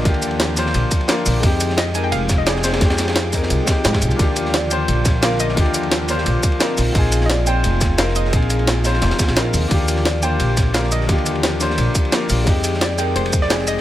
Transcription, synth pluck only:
X:1
M:4/4
L:1/16
Q:1/4=174
K:Eb
V:1 name="Synth pluck"
e6 z8 z2 | z4 e2 a g f3 e d2 c2- | c12 z4 | z4 d2 g6 f2 e2- |
e6 z8 z2 | z3 z/2 e/2 d2 g6 f2 e2- | e6 z8 z2 | z4 d2 g6 f2 e2- |
e6 z8 z2 | z4 d2 g2 c3 d3 e2 |]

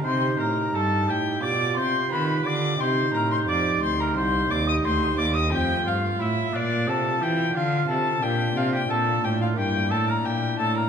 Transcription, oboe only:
X:1
M:4/4
L:1/16
Q:1/4=88
K:Cdor
V:1 name="Oboe"
c2 B2 A2 G2 d2 c2 =B2 d2 | c2 B c d2 c B c2 d e c2 d e | [K:F] G2 F2 E2 D2 A2 G2 F2 A2 | G2 F G A2 G F G2 A B G2 A B |]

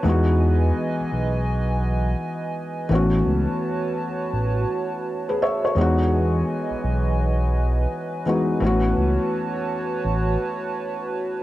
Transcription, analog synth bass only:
X:1
M:4/4
L:1/16
Q:"Swing 16ths" 1/4=84
K:E
V:1 name="Analog synth bass" clef=bass
E,,4 z B,,, B,,,6 z4 | A,,,2 C,, z4 z A,,,2 z6 | E,,4 z B,,, B,,,6 z4 | A,,,2 C,, z4 z A,,,2 z6 |]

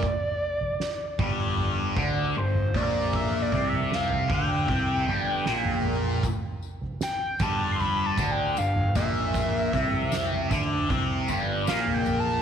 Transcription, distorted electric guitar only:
X:1
M:4/4
L:1/8
Q:1/4=77
K:C
V:1 name="Distorted electric guitar" clef=bass
z3 [G,,G,]2 [D,D] G,, [_B,,_B,]- | [_B,,_B,] [C,C]2 [D,D] [C,C] [G,,G,] [B,,B,]2 | z3 [G,,G,]2 [D,D] G,, [_B,,_B,]- | [_B,,_B,] [C,C]2 [D,D] [C,C] [G,,G,] [B,,B,]2 |]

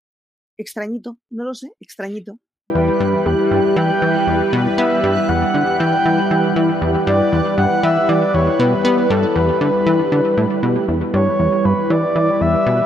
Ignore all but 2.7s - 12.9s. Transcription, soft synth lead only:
X:1
M:4/4
L:1/8
Q:1/4=118
K:Em
V:1 name="Soft synth lead"
B2 G2 g3 z | e2 f2 g3 z | z d2 f e d ^c B- | B A B4- B z |
z ^c2 B d2 e2 |]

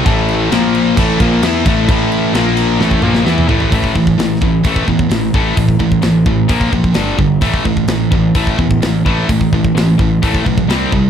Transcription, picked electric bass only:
X:1
M:4/4
L:1/8
Q:1/4=130
K:Am
V:1 name="Picked electric bass" clef=bass
A,,,2 _B,,,2 A,,, B,,, E,, A,,, | A,,,2 _B,,,2 A,,, B,,, E,, A,,, | A,,, A,,, A,,, A,,, A,,, E,, A,,, A,,, | A,,, A,,, A,,, A,,, _B,,, B,,, G,,, G,,, |
A,,, A,,, A,,, A,,, A,,, E,, A,,, A,,, | A,,, A,,, A,,, A,,, A,,, B,,, C,, C,, |]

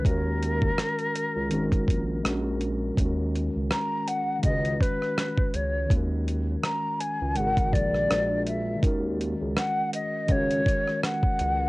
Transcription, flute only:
X:1
M:4/4
L:1/8
Q:"Swing 16ths" 1/4=82
K:Dbmix
V:1 name="Flute"
B6 z2 | z2 b g e c2 d | z2 b a g =d2 _f | z2 g e d2 g2 |]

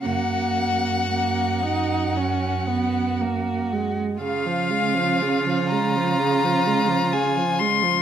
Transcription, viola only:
X:1
M:4/4
L:1/16
Q:1/4=58
K:F#
V:1 name="Viola" clef=bass
A,4 A,2 D2 C2 B,2 A,2 G,2 | [K:Db] D, F, A, F, D, F, A, F, D, F, A, F, D, F, A, F, |]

